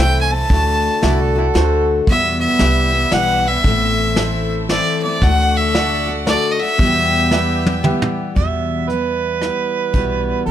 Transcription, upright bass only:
Already playing: C2
0.50 D2
1.03 C2
1.55 D2
2.07 E2
2.60 C2
3.12 B1
3.64 A1
5.22 D2
6.79 E2
8.37 E2
9.94 B1
10.47 C2

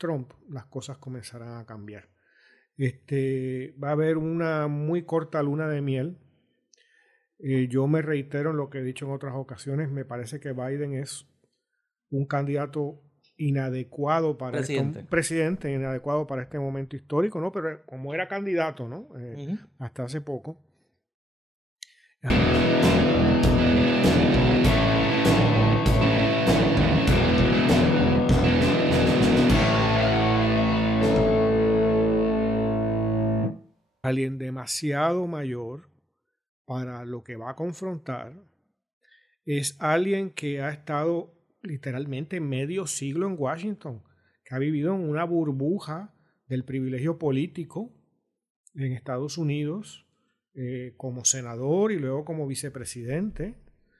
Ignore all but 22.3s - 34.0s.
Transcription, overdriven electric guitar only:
Already playing: E2 B2 E3
24.65 A2 E3 A3
27.08 E2 B2 E3
29.49 A2 E3
29.53 A3

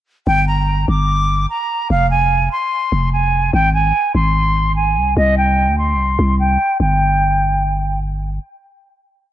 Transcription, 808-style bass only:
0.27 G1
0.88 G1
1.90 F1
2.92 F1
3.53 G#1
4.15 G#1
4.96 C2
5.17 C2
5.68 D2
5.93 C2
6.19 C2
6.80 G1

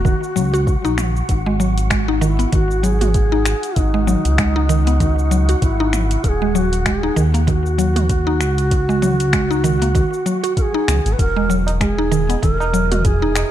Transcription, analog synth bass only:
Already playing: E1
0.36 C#2
0.85 A#1
1.29 G#1
2.53 G#1
3.77 G#1
4.25 C#2
5.62 G#1
6.24 D#1
7.17 D#2
8.41 C#2
10.88 C#2
11.06 G#1
11.19 E1
12.43 E1

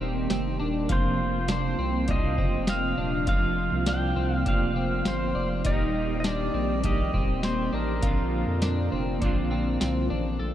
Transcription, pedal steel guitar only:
0.92 C5
1.52 C5
2.11 D#5
2.70 F5
3.29 F5
3.89 G5
4.36 F5
4.48 F5
5.07 C5
5.66 D#5
6.20 D#5
6.27 D5
6.85 D#5
7.45 C5
7.74 A#4

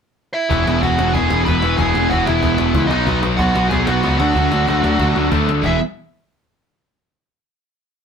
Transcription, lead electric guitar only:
0.34 E4 E5
0.83 F#4 F#5
1.13 G#4 G#5
1.45 B4 B5
1.77 G#4 G#5
2.10 F#4 F#5
2.25 E4 E5
2.87 D#4 D#5
3.37 F#4 F#5
3.69 G#4 G#5
3.85 F#4 F#5
4.17 F#4 F#5
5.66 E5

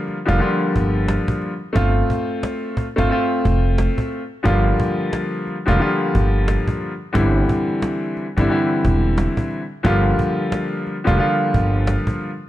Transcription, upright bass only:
0.29 F1
0.76 G1
1.76 G1
2.98 G1
3.45 F1
4.45 G1
5.68 F1
6.15 G1
7.15 G1
8.38 G1
8.85 E1
9.85 G1
11.07 F1
11.54 G1

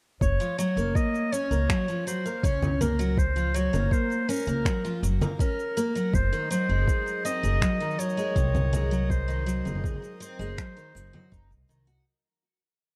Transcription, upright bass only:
0.21 F#1
0.76 F#1
1.51 C#2
2.43 C#2
3.73 F#1
4.47 C#2
5.03 F#1
6.13 F#1
6.69 F#1
7.43 F#1
8.36 C2
9.65 F#1
10.39 F#1
10.95 F#1
11.32 F#1
11.51 C2
11.69 C2

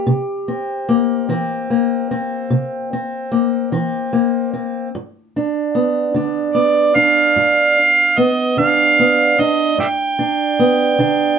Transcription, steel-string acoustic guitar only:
Already playing: G4
0.07 C3
0.48 C4
0.89 A#3
1.29 E3 C4
1.70 A#3
2.11 C4
2.50 C3
2.93 C4
3.32 A#3
3.72 E3 C4
4.13 A#3
4.54 C4
4.95 G2
5.36 D4
5.75 B3
6.14 D3 D4
6.55 B3
6.96 D4
7.36 G2
8.18 B3
8.57 D3 D4
8.99 B3
9.39 D4
9.78 G2
10.19 D4
10.59 B3
10.99 D3 D4

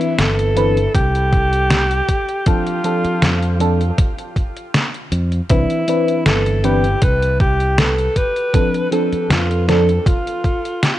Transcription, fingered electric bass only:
0.19 G1
0.95 C2
3.04 muted fingered electric bass stroke
3.22 F2
5.12 F2
5.50 C2
6.26 G1
7.02 C2
9.12 muted fingered electric bass stroke
9.30 F2

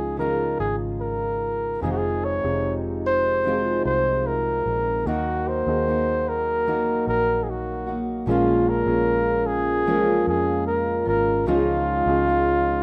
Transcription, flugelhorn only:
Already playing: G#4
0.19 A#4
0.60 G#4
1.01 A#4
1.82 G#4
1.92 F#4
1.97 G#4
2.24 C#5
3.06 C5
3.85 C5
4.27 A#4
5.07 F#4
5.48 C5
6.29 A#4
7.08 A#4
7.44 G#4
7.50 F#4
8.29 F4
8.69 A#4
9.46 G#4
10.28 G#4
10.67 A#4
11.09 A#4
11.48 F4

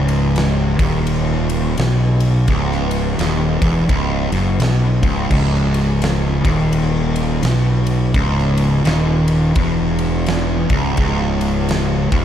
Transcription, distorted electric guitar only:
Already playing: C#2
0.79 D#2
1.78 B2
2.49 C#2
3.18 D#2
3.61 E2
3.90 C#2
4.32 F#2
4.60 B2
5.03 C#2
5.30 C#2
6.44 D#2
7.44 B2
8.14 C#2
8.85 D#2
9.57 E2
10.71 C#2
10.98 C#2
12.12 D#2

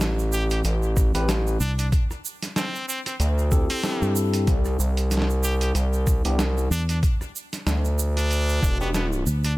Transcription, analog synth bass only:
Already playing: A1
0.65 A1
1.15 A1
3.20 D2
4.48 C2
4.79 C2
5.75 C2
6.25 C2
7.67 D2
8.63 E1

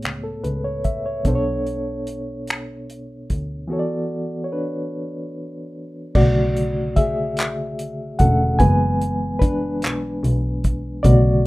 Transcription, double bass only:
0.03 C#2
0.44 C#2
1.25 B1
3.30 D2
6.15 B1
8.20 E1
8.60 F#1
9.83 B1
10.23 B1
11.05 B1

